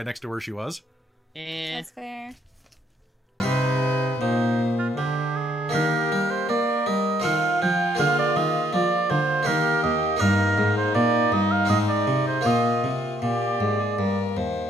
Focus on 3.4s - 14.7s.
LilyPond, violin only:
\new Staff \with { instrumentName = "Violin" } { \time 3/4 \key c \minor \tempo 4 = 80 b'4 c''4 r4 | \key ees \major g'4 bes'4 f'4~ | f'2 g'4 | ees'2. |
f'4 g'8. aes'16 bes'8 c''8 | }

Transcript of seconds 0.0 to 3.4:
next to where she was. Eh. That's fair.